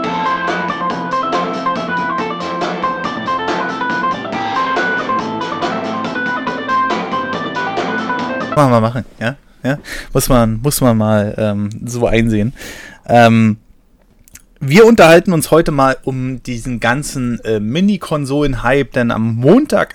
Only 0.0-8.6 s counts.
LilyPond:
<<
  \new Staff \with { instrumentName = "Clean electric guitar" } { \time 5/4 \key f \lydian \tempo 4 = 140 a'8 c''16 c''16 b'8 d''16 c''16 b'8 c''16 e''16 c''16 e''8 c''16 e''16 b'8 c''16 | a'16 d''16 c''8 b'16 a'16 c''8 d''16 d''16 c''16 a'8 b'16 a'16 b'8 c''16 d''16 e''16 | g'8 c''16 c''16 b'8 d''16 c''16 a'8 b'16 d''16 b'16 e''8 c''16 e''16 b'8 d''16 | b'16 d''16 c''8 b'16 g'16 c''8 d''16 d''16 b'16 g'8 b'16 a'16 b'8 c''16 d''16 e''16 | }
  \new Staff \with { instrumentName = "Clean electric guitar" } { \time 5/4 \key f \lydian << { <a e' a' c''>8 e'8 a'8 c''4 c''8 e'4. e'8 | r8 e'8 a'8 c''4 c''8 e'2 | r8 c'8 g'8 b'4 a'8 c'4. c'8~ | c'8 c'8 g'8 b'4 g'16 a'16 c'4. c'8 | } \\ { f2 c4. a8 f4 | f2 c4. a8 f8 g8 | a,2 e4. a8 a,4 | a,2 e4. a8 a,4 | } >> }
  \new Staff \with { instrumentName = "Fingered electric bass" } { \clef bass \time 5/4 \key f \lydian f,8 f,4~ f,16 f16 f8 r16 e,16 f8 f8 r16 f,8 r16 | r8 f,16 r16 f16 r16 e,8. a,16 f,8. f16 c,8 b,,8 a,,8 | a,,8 a,,4~ a,,16 a,16 a,8 r16 g,,16 a,8 a,8 r16 a,,8 r16 | r8 a,,16 r16 a,16 r16 g,,8. c,16 a,,8. a,8 e,16 e,8 a,,8 | }
  \new DrumStaff \with { instrumentName = "Drums" } \drummode { \time 5/4 <cymc bd>8 hh8 <hh sn>8 <hh bd>8 <hh bd>8 hh8 <hh sn>8 hh8 <hh bd>8 <hh bd>8 | <hh bd>8 <hh sn>8 <hh sn>8 <hh bd>8 <hh bd>8 hh8 <hh sn>8 hh8 <hh bd>8 <hh bd>8 | <cymc bd>8 <hh sn>8 <hh sn>8 <hh bd sn>8 <hh bd>8 <hh sn>8 <hh sn>8 <hh sn>8 <hh bd>8 <hh bd>8 | <hh bd>8 hh8 <hh sn>8 <hh bd>8 <hh bd>8 <hh sn>8 <hh sn>8 <hh sn>8 <hh bd>8 <hh bd>8 | }
>>